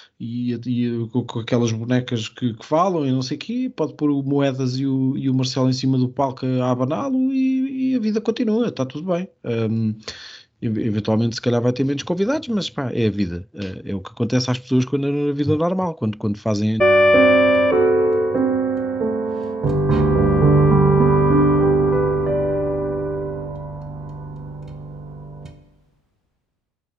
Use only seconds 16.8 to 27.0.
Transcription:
16.80 19.60 G2 soft
16.80 17.49 F#4 soft
16.80 17.73 D5 medium
17.14 18.09 C4 soft
17.72 18.73 F#4 soft
17.72 18.33 A4 soft
18.35 19.40 C4 soft
19.00 19.64 A3 soft
19.62 23.52 G1 soft
19.62 23.50 G4 soft
19.89 23.78 D2 soft
20.15 24.04 G2 soft
20.42 24.30 D3 soft
20.70 24.59 G3 soft
21.00 24.64 B3 soft
21.30 24.64 D4 soft
21.60 24.64 G4 soft
21.92 24.63 B4 soft
22.26 24.64 D5 soft

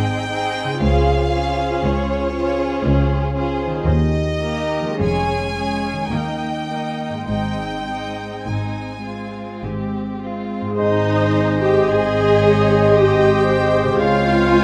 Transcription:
0.00 0.67 G#1 medium
0.00 0.67 G#2 medium
0.00 0.76 G#2 soft
0.00 0.28 C4 soft
0.00 0.67 C4 soft
0.00 0.28 D#4 soft
0.00 0.81 D#4 soft
0.00 0.28 G#4 soft
0.00 0.76 G#4 soft
0.00 0.28 D#5 soft
0.00 0.81 G5 medium
0.30 0.80 C4 soft
0.30 0.80 D#4 soft
0.30 0.80 G#4 medium
0.30 0.81 D#5 soft
0.64 3.80 C#3 medium
0.68 3.83 C4 soft
0.73 3.85 F4 soft
0.77 1.68 C#2 medium
0.77 1.31 C#4 soft
0.77 1.31 F4 soft
0.77 3.87 G#4 soft
0.77 1.31 C5 soft
0.81 1.69 C#2 medium
0.81 1.31 G#4 soft
0.81 1.81 F5 medium
1.32 2.31 C#4 medium
1.32 2.32 F4 soft
1.32 2.31 G#4 soft
1.32 2.31 C5 soft
1.82 2.69 C#2 medium
1.82 2.70 C#2 medium
1.82 3.34 C#5 medium
2.34 3.32 C#4 medium
2.34 3.32 F4 medium
2.34 3.33 G#4 medium
2.34 3.33 C5 medium
2.84 3.71 C#2 medium
3.34 3.84 C#4 soft
3.34 3.84 F4 soft
3.34 3.85 G#4 medium
3.34 3.85 C5 medium
3.66 4.95 D#3 medium
3.71 4.97 A#3 soft
3.75 4.99 D#4 soft
3.80 5.01 G4 soft
3.85 4.84 D#2 medium
3.85 4.95 D#5 medium
4.41 4.98 A#3 soft
4.41 4.98 D#4 soft
4.41 4.99 G4 soft
4.41 4.99 A#4 medium
4.80 6.05 F3 soft
4.84 6.08 G#3 soft
4.89 6.10 C#4 soft
4.94 6.12 F4 soft
4.99 5.96 F1 medium
4.99 5.95 F2 medium
4.99 5.54 G#3 soft
4.99 5.54 C#4 soft
4.99 5.54 G#4 soft
4.99 5.54 C#5 soft
4.99 6.11 G#5 medium
5.55 6.10 G#3 soft
5.55 6.10 C#4 soft
5.55 6.10 G#4 soft
5.55 6.09 C#5 soft
5.93 7.23 D#3 soft
5.97 7.25 A#3 soft
6.01 7.17 D#4 soft
6.06 7.30 A#4 soft
6.06 7.27 G5 medium
6.10 7.11 D#2 medium
6.10 7.12 D#2 soft
6.10 6.68 A#3 soft
6.10 6.67 D#4 soft
6.10 6.67 D#5 soft
6.68 7.27 A#3 soft
6.68 7.27 D#4 soft
6.68 7.26 D#5 soft
7.09 10.60 G#2 soft
7.14 10.64 G#3 soft
7.18 10.69 D#4 soft
7.23 10.73 C5 soft
7.27 8.29 G#1 soft
7.27 8.29 G#2 soft
7.27 7.86 G#3 soft
7.27 7.86 C4 soft
7.27 7.86 D#4 soft
7.27 7.86 D#5 soft
7.27 8.43 G5 medium
7.88 9.02 G#3 soft
7.88 9.02 C4 soft
7.88 8.33 D#4 soft
7.88 8.33 D#5 soft
8.45 9.47 G#1 soft
8.45 9.47 G#2 soft
8.45 9.00 D#4 soft
8.45 9.63 G#5 soft
9.04 10.20 G#3 soft
9.04 10.20 C4 soft
9.04 9.63 F4 soft
9.62 10.64 G#1 soft
9.62 10.64 G#2 soft
9.62 10.22 G4 soft
10.21 10.79 G#3 soft
10.21 10.78 C4 soft
10.21 10.79 F4 soft
10.61 13.96 G#2 medium
10.65 13.86 G#3 soft
10.70 14.00 D#4 soft
10.74 13.95 C5 soft
10.74 11.83 C5 medium
10.74 11.84 C5 medium
10.74 11.83 D#5 soft
10.79 13.96 G#1 soft
10.79 13.97 G#2 soft
10.79 11.84 G#3 soft
10.79 14.63 G#3 soft
10.79 14.63 C4 medium
10.79 11.57 D#4 medium
10.79 11.64 D#4 medium
10.79 11.84 D#5 soft
10.79 13.97 D#5 medium
10.79 11.58 D#5 medium
11.62 11.88 G4 medium
11.62 11.90 G4 medium
11.62 11.89 G5 medium
11.87 13.97 G#3 medium
11.87 12.96 G#4 medium
11.87 12.95 G#4 medium
11.87 12.41 C5 medium
11.87 13.97 C5 medium
11.87 12.92 D#5 medium
11.87 14.02 D#5 medium
11.87 12.94 G#5 medium
12.41 12.94 C#5 medium
12.93 14.01 G4 medium
12.93 13.46 D#5 medium
12.93 14.01 G5 medium
13.45 13.99 C5 medium
13.83 14.63 C#3 medium
13.87 14.63 G#3 medium
13.92 14.63 F4 medium
13.96 14.63 C#2 medium
13.96 14.63 C5 soft
13.96 14.63 C5 medium
13.96 14.63 C#5 medium
13.96 14.51 F5 medium
13.96 14.63 F5 medium
14.00 14.63 C#2 medium
14.00 14.63 G#3 medium
14.00 14.63 F4 medium
14.00 14.63 F5 medium
14.53 14.63 G#5 medium

